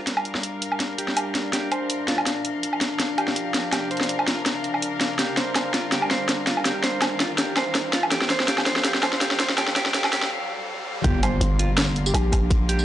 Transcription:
0.00 2.24 G3 medium
0.00 8.08 D4 medium
0.00 10.31 D4 medium
0.00 2.23 A#4 medium
0.00 8.08 F5 medium
0.00 riser medium
0.07 snare soft
0.07 closed hi-hat medium
0.17 low woodblock medium
0.25 closed hi-hat soft
0.35 snare soft
0.43 closed hi-hat medium
0.62 closed hi-hat medium
0.72 low woodblock medium
0.80 snare soft
0.80 closed hi-hat medium
0.98 1.51 G4 medium
0.98 closed hi-hat medium
1.08 snare soft
1.17 closed hi-hat medium
1.17 low woodblock medium
1.35 snare medium
1.35 closed hi-hat medium
1.53 1.70 G4 medium
1.53 snare medium
1.53 closed hi-hat medium
1.72 2.06 C5 medium
1.72 closed hi-hat soft
1.72 low woodblock medium
1.90 closed hi-hat medium
2.08 2.19 F4 medium
2.08 snare medium
2.08 closed hi-hat medium
2.18 low woodblock medium
2.26 5.16 F3 medium
2.26 8.08 A#4 medium
2.26 snare medium
2.26 closed hi-hat medium
2.45 closed hi-hat medium
2.63 closed hi-hat medium
2.73 low woodblock soft
2.81 snare medium
2.81 closed hi-hat medium
3.00 snare medium
3.00 closed hi-hat medium
3.18 3.71 G4 medium
3.18 closed hi-hat soft
3.18 low woodblock medium
3.28 snare medium
3.36 closed hi-hat medium
3.54 snare medium
3.54 closed hi-hat medium
3.73 3.89 G4 medium
3.73 snare medium
3.73 closed hi-hat medium
3.73 low woodblock soft
3.91 4.26 C5 medium
3.91 closed hi-hat soft
3.97 snare medium
3.97 closed hi-hat soft
4.03 closed hi-hat soft
4.09 closed hi-hat medium
4.19 low woodblock medium
4.27 4.39 F4 medium
4.27 snare medium
4.27 closed hi-hat medium
4.46 snare medium
4.46 closed hi-hat medium
4.64 closed hi-hat soft
4.74 low woodblock soft
4.82 closed hi-hat medium
5.01 snare medium
5.01 closed hi-hat medium
5.19 8.09 G3 medium
5.19 5.36 G4 medium
5.19 snare medium
5.19 closed hi-hat medium
5.37 5.72 C5 medium
5.37 snare medium
5.37 closed hi-hat medium
5.56 snare medium
5.56 closed hi-hat medium
5.56 low woodblock soft
5.74 5.85 F4 medium
5.74 snare medium
5.74 closed hi-hat medium
5.92 6.09 G4 medium
5.92 snare medium
5.92 closed hi-hat medium
6.02 low woodblock medium
6.10 6.45 C5 medium
6.10 snare medium
6.10 closed hi-hat soft
6.29 snare medium
6.29 closed hi-hat medium
6.47 6.58 F4 medium
6.47 snare medium
6.47 closed hi-hat medium
6.57 low woodblock medium
6.65 6.82 G4 medium
6.65 snare medium
6.65 closed hi-hat medium
6.83 7.18 C5 medium
6.83 snare medium
6.83 closed hi-hat medium
7.02 snare medium
7.02 closed hi-hat medium
7.02 low woodblock medium
7.20 7.31 F4 medium
7.20 snare medium
7.20 closed hi-hat medium
7.38 7.55 G4 medium
7.38 snare medium
7.38 closed hi-hat medium
7.56 7.92 C5 medium
7.56 snare medium
7.56 closed hi-hat soft
7.56 low woodblock medium
7.75 snare medium
7.75 closed hi-hat medium
7.93 8.04 F4 medium
7.93 snare medium
7.93 closed hi-hat medium
8.03 low woodblock medium
8.11 11.01 F3 medium
8.11 11.01 C4 medium
8.11 8.28 G4 medium
8.11 11.01 A4 medium
8.11 11.01 F5 medium
8.11 snare medium
8.11 closed hi-hat medium
8.22 snare medium
8.30 8.47 C5 medium
8.30 snare medium
8.30 closed hi-hat medium
8.40 snare medium
8.48 8.65 G4 medium
8.48 snare medium
8.48 closed hi-hat medium
8.58 snare medium
8.58 low woodblock medium
8.66 8.83 C5 medium
8.66 snare medium
8.66 closed hi-hat medium
8.76 snare medium
8.84 9.01 G4 medium
8.84 snare loud
8.84 closed hi-hat medium
8.94 snare medium
9.03 9.20 C5 medium
9.03 snare loud
9.03 closed hi-hat soft
9.03 low woodblock medium
9.13 snare medium
9.21 9.38 G4 medium
9.21 snare medium
9.21 closed hi-hat medium
9.31 snare medium
9.39 9.57 C5 medium
9.39 snare loud
9.39 closed hi-hat medium
9.50 snare medium
9.57 9.74 G4 medium
9.57 snare loud
9.57 closed hi-hat medium
9.57 low woodblock medium
9.68 snare medium
9.76 9.93 G4 medium
9.76 snare loud
9.76 closed hi-hat medium
9.86 snare medium
9.94 10.11 G4 medium
9.94 snare loud
9.94 closed hi-hat medium
10.04 snare medium
10.04 low woodblock medium
10.13 10.29 G4 medium
10.13 snare loud
10.13 closed hi-hat medium
10.23 snare medium
11.04 11.40 G1 medium
11.04 12.84 D3 medium
11.04 12.84 G3 medium
11.04 12.84 A#3 medium
11.04 12.84 D4 medium
11.04 12.84 F4 medium
11.04 11.21 G4 medium
11.04 kick loud
11.04 closed hi-hat medium
11.04 impact medium
11.23 11.58 C5 medium
11.23 closed hi-hat medium
11.23 low woodblock medium
11.41 12.13 G1 loud
11.41 closed hi-hat medium
11.59 11.70 F4 medium
11.59 closed hi-hat medium
11.78 snare loud
11.78 closed hi-hat medium
11.96 closed hi-hat soft
12.06 12.32 G4 medium
12.06 tambourine medium
12.14 12.84 A#1 medium
12.14 closed hi-hat medium
12.14 low woodblock medium
12.32 kick medium
12.32 closed hi-hat medium
12.32 low woodblock soft
12.51 kick loud
12.51 closed hi-hat medium
12.69 12.84 G4 medium
12.69 closed hi-hat medium
12.79 tambourine soft

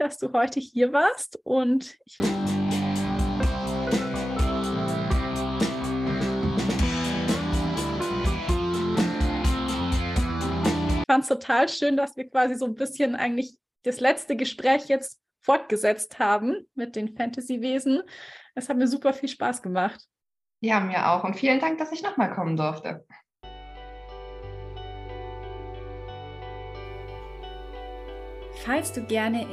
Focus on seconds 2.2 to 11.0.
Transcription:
2.20 2.69 G2 medium
2.20 2.70 D3 medium
2.20 2.69 G3 medium
2.20 6.77 G3 medium
2.20 3.40 B3 medium
2.20 3.40 D4 medium
2.20 6.77 G4 medium
2.20 snare medium
2.20 closed hi-hat medium
2.44 2.68 G1 medium
2.44 snare soft
2.44 closed hi-hat medium
2.69 3.04 G1 medium
2.69 3.41 D3 medium
2.69 3.44 G3 medium
2.69 snare soft
2.69 closed hi-hat medium
2.74 3.43 G2 medium
2.96 closed hi-hat medium
3.05 3.40 B1 medium
3.19 kick medium
3.19 closed hi-hat medium
3.40 3.54 C2 medium
3.40 4.37 C3 medium
3.40 4.40 G3 medium
3.40 6.77 C4 medium
3.40 3.87 C5 medium
3.40 kick loud
3.40 closed hi-hat medium
3.45 4.39 C4 medium
3.45 6.78 E4 medium
3.64 3.88 C2 medium
3.64 closed hi-hat medium
3.87 3.97 B4 medium
3.91 snare loud
3.91 closed hi-hat medium
3.98 4.05 A4 medium
3.98 4.39 B4 medium
4.14 4.37 C2 loud
4.14 snare soft
4.14 closed hi-hat medium
4.36 4.73 C2 medium
4.36 5.08 C3 medium
4.36 4.83 A4 medium
4.36 kick loud
4.36 closed hi-hat medium
4.41 5.12 G3 medium
4.41 5.12 C4 medium
4.64 closed hi-hat medium
4.73 5.09 A1 medium
4.88 closed hi-hat medium
5.10 5.23 C2 medium
5.10 6.06 C3 medium
5.10 6.07 G3 medium
5.10 6.28 G4 loud
5.10 kick medium
5.10 closed hi-hat medium
5.14 6.05 C4 medium
5.33 5.57 C2 medium
5.33 closed hi-hat medium
5.60 snare loud
5.60 closed hi-hat medium
5.81 6.05 C2 medium
5.81 closed hi-hat medium
6.06 6.41 C2 medium
6.06 6.79 G3 medium
6.06 6.78 C4 medium
6.06 high tom medium
6.10 6.80 C3 medium
6.20 snare medium
6.42 6.77 B1 medium
6.42 mid tom medium
6.57 snare medium
6.69 snare medium
6.78 6.89 E2 medium
6.78 8.01 E3 medium
6.78 kick loud
6.78 crash loud
6.83 7.31 B3 medium
6.90 7.14 E2 medium
7.04 8.24 G3 medium
7.04 closed hi-hat medium
7.15 7.61 E2 medium
7.28 7.75 D4 medium
7.28 7.78 D4 medium
7.28 snare loud
7.28 closed hi-hat medium
7.52 8.23 E4 medium
7.52 kick medium
7.52 closed hi-hat medium
7.63 7.74 E2 medium
7.75 7.98 D2 medium
7.75 8.49 D4 medium
7.75 8.00 E4 medium
7.75 closed hi-hat medium
8.00 8.25 F4 loud
8.00 8.49 B4 medium
8.00 closed hi-hat medium
8.11 8.23 B1 medium
8.24 8.36 E2 medium
8.24 8.48 E4 medium
8.24 8.33 G4 loud
8.24 kick medium
8.24 closed hi-hat medium
8.48 8.59 F2 medium
8.48 9.68 F3 medium
8.48 8.93 F4 medium
8.48 kick medium
8.48 closed hi-hat medium
8.59 8.94 F2 medium
8.73 9.93 A3 medium
8.73 snare soft
8.73 closed hi-hat medium
8.96 9.07 F3 loud
8.96 9.43 C4 medium
8.96 9.44 D4 loud
8.96 snare loud
8.96 closed hi-hat medium
9.20 9.77 C2 medium
9.20 9.92 F4 medium
9.20 kick medium
9.20 closed hi-hat medium
9.44 9.95 C4 medium
9.44 10.17 C4 medium
9.44 kick medium
9.44 snare soft
9.44 closed hi-hat medium
9.68 10.17 A4 medium
9.68 snare soft
9.68 closed hi-hat medium
9.79 10.14 F2 medium
9.92 10.17 F4 medium
9.92 kick medium
9.92 closed hi-hat medium
10.16 10.28 E2 medium
10.16 11.04 E3 medium
10.16 10.41 B3 medium
10.16 11.04 E4 medium
10.16 11.04 G4 medium
10.16 11.04 B4 medium
10.16 11.04 D5 medium
10.16 kick loud
10.16 closed hi-hat medium
10.28 10.51 E2 medium
10.41 11.04 G3 medium
10.41 10.63 C4 medium
10.41 closed hi-hat medium
10.51 10.97 E2 medium
10.63 11.04 D4 medium
10.63 snare loud
10.63 closed hi-hat loud
10.89 11.04 E4 medium
10.89 kick medium
10.89 closed hi-hat medium
11.00 11.04 E2 medium

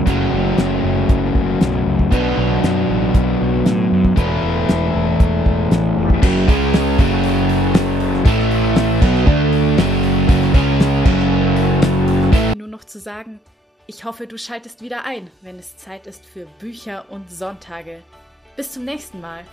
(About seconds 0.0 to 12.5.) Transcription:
0.06 0.27 F#1 medium
0.06 2.11 F#2 medium
0.06 2.10 C#3 medium
0.06 2.10 F#3 medium
0.06 2.11 A3 medium
0.06 2.11 C#4 medium
0.06 2.12 F#4 medium
0.06 kick medium
0.06 closed hi-hat medium
0.32 0.52 F#1 medium
0.58 0.78 F#1 medium
0.58 snare medium
0.58 closed hi-hat soft
0.84 1.03 F#1 medium
1.09 1.29 F#1 medium
1.09 kick loud
1.09 closed hi-hat medium
1.35 1.55 F#1 medium
1.35 kick medium
1.61 1.81 B1 medium
1.61 snare loud
1.61 closed hi-hat medium
1.86 2.06 C#2 medium
1.99 kick medium
2.11 2.32 B1 medium
2.11 4.16 B2 medium
2.11 4.16 F#3 medium
2.11 4.16 B3 medium
2.11 4.17 D4 medium
2.11 4.17 F#4 medium
2.11 kick medium
2.11 closed hi-hat medium
2.38 2.57 B1 medium
2.64 2.84 F#2 medium
2.64 snare medium
2.64 closed hi-hat medium
2.89 3.09 A1 medium
3.15 3.35 B1 medium
3.15 kick medium
3.15 closed hi-hat medium
3.42 3.61 B1 medium
3.66 3.86 A2 medium
3.66 snare loud
3.66 closed hi-hat medium
3.92 4.12 F#2 medium
4.04 kick medium
4.16 4.37 E1 medium
4.16 6.20 E2 medium
4.16 6.21 B2 medium
4.16 6.20 E3 medium
4.16 6.21 A3 medium
4.16 6.21 E4 medium
4.16 6.21 A4 medium
4.16 6.21 B4 medium
4.16 kick medium
4.16 closed hi-hat medium
4.43 4.63 E1 medium
4.69 4.89 E1 medium
4.69 snare loud
4.69 closed hi-hat medium
4.95 5.15 E1 medium
5.20 5.40 E1 medium
5.20 kick loud
5.20 closed hi-hat medium
5.46 5.66 E1 medium
5.46 kick medium
5.71 5.91 A1 medium
5.71 snare loud
5.71 closed hi-hat medium
5.89 6.12 B3 medium
5.89 6.13 C4 medium
5.95 6.17 F1 medium
5.95 6.15 D4 medium
5.95 6.16 E4 medium
6.00 6.18 F4 medium
6.00 6.19 G4 medium
6.05 6.20 A4 medium
6.05 6.22 B4 medium
6.10 6.23 C5 medium
6.10 6.25 D5 medium
6.10 kick medium
6.16 6.26 E5 medium
6.16 6.27 F5 medium
6.22 6.47 F#1 medium
6.22 6.47 F#2 medium
6.22 6.46 C#3 medium
6.22 6.47 F#3 loud
6.22 kick loud
6.22 crash loud
6.36 snare soft
6.48 6.96 C#2 loud
6.48 6.98 C#3 medium
6.48 6.98 G#3 medium
6.48 6.99 C#4 medium
6.48 6.99 G#4 medium
6.48 6.97 C#5 medium
6.48 6.99 G#5 medium
6.48 kick loud
6.48 open hi-hat medium
6.74 snare loud
6.74 open hi-hat medium
6.98 8.22 F#1 medium
6.98 8.25 F#2 medium
6.98 8.24 C#3 loud
6.98 8.25 F#3 loud
6.98 8.25 F#4 medium
6.98 8.24 A4 medium
6.98 8.25 C#5 medium
6.98 8.24 A5 medium
6.98 kick loud
6.98 open hi-hat medium
7.24 open hi-hat medium
7.49 open hi-hat medium
7.75 snare loud
7.75 open hi-hat medium
8.00 open hi-hat medium
8.14 snare soft
8.25 8.98 A1 medium
8.25 9.01 A2 medium
8.25 9.01 E3 loud
8.25 9.01 A3 loud
8.25 9.01 A4 medium
8.25 9.01 E5 medium
8.25 9.01 A5 medium
8.25 kick loud
8.25 open hi-hat medium
8.39 snare soft
8.51 open hi-hat medium
8.76 snare loud
8.76 open hi-hat medium
9.01 9.26 B1 medium
9.01 9.26 B2 medium
9.01 9.26 F#3 medium
9.01 9.27 B3 medium
9.01 kick loud
9.01 crash loud
9.15 snare soft
9.26 9.75 D2 medium
9.26 9.77 D3 medium
9.26 9.77 A3 medium
9.26 9.78 D4 medium
9.26 9.77 A4 medium
9.26 9.78 D5 medium
9.26 9.77 A5 medium
9.26 kick loud
9.53 open hi-hat medium
9.78 10.25 F#1 medium
9.78 10.27 F#2 medium
9.78 10.28 C#3 medium
9.78 10.28 F#3 loud
9.78 10.54 F#4 medium
9.78 10.54 A4 medium
9.78 10.54 C#5 medium
9.78 10.54 A5 medium
9.78 snare loud
9.78 open hi-hat medium
10.03 open hi-hat medium
10.28 10.53 F#1 loud
10.28 10.54 F#2 medium
10.28 10.52 C#3 loud
10.28 10.54 F#3 loud
10.28 kick loud
10.28 open hi-hat medium
10.42 snare soft
10.54 11.02 C#2 loud
10.54 11.04 C#3 medium
10.54 11.04 G#3 loud
10.54 11.05 C#4 loud
10.54 11.05 G#4 medium
10.54 11.05 C#5 medium
10.54 11.05 G#5 medium
10.54 kick loud
10.54 open hi-hat medium
10.80 snare loud
10.80 open hi-hat medium
11.04 12.28 F#1 loud
11.04 12.31 F#2 medium
11.04 12.31 C#3 loud
11.04 12.31 F#3 medium
11.04 12.31 F#4 medium
11.04 12.31 A4 medium
11.04 12.31 C#5 medium
11.04 12.32 A5 medium
11.04 kick loud
11.04 crash medium
11.19 snare soft
11.56 open hi-hat medium
11.82 snare loud
11.82 open hi-hat medium
12.08 open hi-hat medium
12.21 snare soft
12.32 12.54 A1 medium
12.32 12.54 A2 loud
12.32 12.54 E3 loud
12.32 12.54 A3 loud
12.32 12.54 A4 medium
12.32 12.54 E5 medium
12.32 12.54 A5 medium
12.32 kick loud
12.32 open hi-hat medium

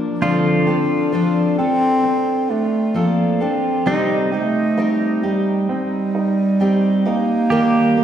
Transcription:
0.00 0.21 F3 soft
0.00 0.22 A#3 soft
0.00 0.22 D4 soft
0.00 1.55 D4 medium
0.00 0.22 A#4 soft
0.21 0.67 D3 medium
0.21 3.87 F3 medium
0.21 0.68 F3 medium
0.21 0.68 C4 medium
0.21 0.67 D4 medium
0.21 3.98 F4 medium
0.21 0.66 A4 medium
0.67 2.02 C4 medium
0.67 1.12 C4 soft
0.67 1.13 D4 soft
0.67 1.13 A4 medium
1.12 1.58 F3 medium
1.12 1.59 C4 medium
1.12 2.48 D4 medium
1.12 1.58 D4 medium
1.12 1.57 A4 medium
1.58 2.52 C4 loud
1.58 2.94 C4 soft
1.58 2.94 D4 soft
1.58 2.94 A4 medium
1.58 2.95 A4 medium
2.04 3.85 C4 medium
2.50 2.98 A3 loud
2.50 3.40 D4 medium
2.94 3.41 F3 medium
2.94 3.43 A#3 medium
2.94 3.41 C4 medium
2.94 3.40 D4 medium
2.94 3.96 A4 medium
2.94 3.39 A4 medium
3.40 4.05 C4 loud
3.40 3.85 C4 soft
3.40 3.96 D4 medium
3.40 3.87 D4 soft
3.40 3.86 A4 soft
3.86 4.32 C3 medium
3.86 4.32 G3 medium
3.86 4.30 C4 medium
3.86 4.32 C4 medium
3.86 4.32 D#4 medium
3.86 4.31 G4 medium
4.32 5.20 A3 loud
4.32 5.68 C4 medium
4.32 4.77 C4 soft
4.32 4.78 D#4 soft
4.32 4.78 G4 soft
4.77 5.23 G3 medium
4.77 5.24 C4 medium
4.77 6.13 D#4 medium
4.77 5.23 D#4 medium
4.77 5.22 G4 medium
5.23 5.67 G3 medium
5.23 6.60 C4 soft
5.23 6.60 D#4 soft
5.23 6.59 G4 medium
5.23 6.60 G4 medium
5.69 7.09 G3 loud
5.69 7.52 C4 medium
6.15 7.05 D#4 medium
6.60 7.06 G3 medium
6.60 7.06 C4 medium
6.60 7.05 D#4 medium
6.60 7.61 G4 medium
6.60 7.04 G4 medium
7.05 8.04 A#3 loud
7.05 7.51 C4 soft
7.05 7.51 D#4 medium
7.05 7.61 D#4 medium
7.05 7.51 G4 medium
7.51 7.97 D#3 medium
7.51 7.97 G3 medium
7.51 7.96 A#3 medium
7.51 7.97 A#3 medium
7.51 7.97 D#4 medium
7.51 7.95 G4 medium
7.97 8.04 A#3 medium
7.97 8.04 A#3 soft
7.97 8.04 D#4 soft
7.97 8.04 G4 medium

